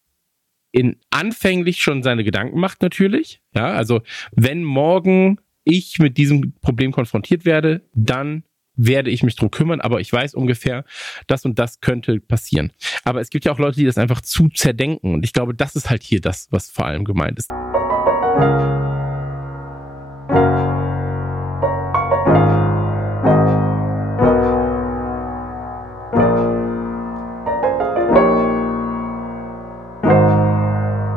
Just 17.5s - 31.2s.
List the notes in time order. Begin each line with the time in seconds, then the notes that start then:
Already playing: B1 B2 B3 F#4 A#4 D#5
17.74 C#5 A#5
17.90 D#5 B5
18.06 C#5 A#5
18.23 A#4 F#5
18.35 C#2 C#3 C#4 G#4
18.39 A#4 F5
20.29 F#1 F#2 C#4 F#4
20.34 A#4 F5
21.62 C#5 A#5
21.94 F5 C#6
22.11 C#5 A#5
22.25 G#1 G#2 C#4 F4 G#4 D#5
22.35 F5
23.23 G#1 G#2 C4 F#4 G#4 D#5
24.19 B1 B2 B3 F#4
24.23 A#4 D#5
26.13 A#1 A#2 A#3 F4
26.18 G#4 D5
27.46 D5 A#5
27.63 C5 G#5
27.80 G#4 F5
27.96 F4 D5
28.09 A#1 A#2 A#3 D#4
28.13 G4 C#5
30.03 G#1 G#2 G#3 D#4
30.08 F#4 C5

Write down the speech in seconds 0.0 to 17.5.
in anfänglich schon seine Gedanken macht natürlich, ja, also wenn morgen ich mit diesem Problem konfrontiert werde, dann werde ich mich drum kümmern, aber ich weiß ungefähr, das und das könnte passieren. Aber es gibt ja auch Leute, die das einfach zu zerdenken. Und ich glaube, das ist halt hier das, was vor allem gemeint ist.